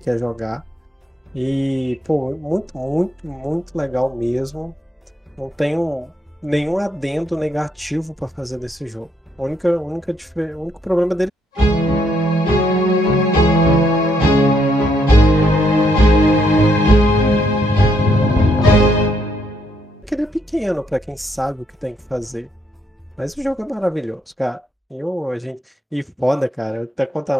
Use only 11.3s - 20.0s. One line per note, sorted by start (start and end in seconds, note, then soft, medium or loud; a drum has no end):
11.58 11.68 C#2 soft
11.58 12.43 E3 soft
11.58 12.43 E3 medium
11.58 11.86 G#3 soft
11.58 15.06 G#3 soft
11.58 12.44 E4 medium
11.58 11.86 G#4 medium
11.58 15.06 G#4 soft
11.58 15.05 C#5 soft
11.58 15.06 C#5 soft
11.58 15.06 G#5 soft
11.58 taiko soft
11.87 11.98 C#2 soft
11.87 11.96 G#3 soft
11.87 11.95 C#4 soft
12.46 12.56 C#2 soft
12.46 13.33 F#3 medium
12.46 13.35 F#3 medium
12.46 12.75 G#3 soft
12.46 13.35 F#4 medium
12.46 12.74 G#4 soft
13.05 13.15 C#2 soft
13.05 13.15 G#3 soft
13.05 13.13 E4 soft
13.34 13.44 C#2 medium
13.34 14.21 E3 medium
13.34 13.63 G#3 soft
13.34 14.22 E4 medium
13.34 13.62 G#4 medium
13.64 13.73 C#2 soft
13.64 13.72 G#3 soft
13.64 13.73 C#4 soft
14.22 14.31 C#2 medium
14.22 15.10 C#3 medium
14.22 14.50 G#3 medium
14.22 15.11 C#4 medium
14.22 14.49 G#4 medium
14.80 14.90 C#2 soft
14.80 14.88 G#3 soft
14.80 14.88 E4 soft
15.08 15.18 G#1 medium
15.08 15.97 D#3 medium
15.08 15.96 D#3 medium
15.08 18.63 G#3 medium
15.08 15.37 G#3 medium
15.08 15.97 D#4 medium
15.08 18.63 G#4 medium
15.08 15.36 G#4 medium
15.08 18.65 C5 medium
15.08 18.43 C5 medium
15.08 18.63 G#5 medium
15.08 taiko medium
15.33 15.39 G#2 soft
15.40 15.48 G#1 medium
15.40 15.48 G#3 soft
15.40 15.48 C4 soft
15.47 15.53 G#2 soft
15.54 15.60 G#2 soft
15.61 15.68 G#2 soft
15.69 15.75 G#2 soft
15.84 15.90 G#2 soft
15.91 15.98 G#2 soft
15.97 16.06 G#1 medium
15.97 16.05 G#2 soft
15.97 16.87 D#3 medium
15.97 16.88 D#3 medium
15.97 16.26 G#3 medium
15.97 16.87 D#4 medium
15.97 16.25 G#4 medium
15.97 taiko medium
16.14 16.21 G#2 soft
16.22 16.29 G#2 soft
16.30 16.37 G#2 soft
16.38 16.45 G#2 soft
16.46 16.52 G#2 soft
16.58 16.66 G#1 soft
16.58 16.68 G#2 soft
16.58 16.67 G#3 soft
16.58 16.66 D#4 soft
16.77 16.84 G#2 soft
16.86 16.98 G#1 medium
16.86 16.93 G#2 soft
16.86 17.77 G#3 medium
16.86 17.79 G#3 medium
16.86 17.17 G#3 medium
16.86 17.16 G#4 medium
16.86 17.79 G#4 medium
16.86 taiko medium
16.94 17.00 G#2 medium
17.01 17.07 G#2 soft
17.09 17.16 G#2 medium
17.17 17.28 G#1 soft
17.17 17.23 G#2 soft
17.17 17.27 G#3 soft
17.17 17.26 C4 soft
17.25 17.31 G#2 medium
17.32 17.38 G#2 medium
17.39 17.44 G#2 medium
17.45 17.52 G#2 medium
17.54 17.60 G#2 medium
17.62 17.68 G#2 medium
17.69 17.75 G#2 medium
17.76 17.87 G#1 medium
17.76 17.82 G#2 medium
17.76 18.06 G#3 soft
17.76 18.06 G#4 medium
17.76 taiko low-mid medium
17.84 17.90 G#2 medium
17.91 17.98 G#2 medium
17.99 18.05 G#2 medium
18.06 18.13 G#2 medium
18.06 taiko mid medium
18.14 18.20 G#2 medium
18.21 18.28 G#2 medium
18.29 18.35 G#2 medium
18.36 18.46 G#1 soft
18.36 18.43 G#2 medium
18.36 18.45 G#3 soft
18.36 18.46 D#4 soft
18.36 taiko low medium
18.44 18.50 G#2 medium
18.51 18.57 G#2 medium
18.58 18.66 G#2 medium
18.65 19.00 G#1 medium
18.65 18.95 G#2 medium
18.65 19.00 G#3 medium
18.65 18.92 G#3 medium
18.65 19.00 G#3 medium
18.65 19.01 G#3 medium
18.65 19.00 G#4 medium
18.65 18.93 G#4 medium
18.65 19.00 C5 medium
18.65 19.01 C5 medium
18.65 18.99 D#5 medium
18.65 18.99 G#5 medium
18.65 taiko low medium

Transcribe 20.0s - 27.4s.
é que ele é pequeno, para quem sabe o que tem que fazer. Mas o jogo é maravilhoso, cara. Eu, a gente... E foda, cara. Eu até contar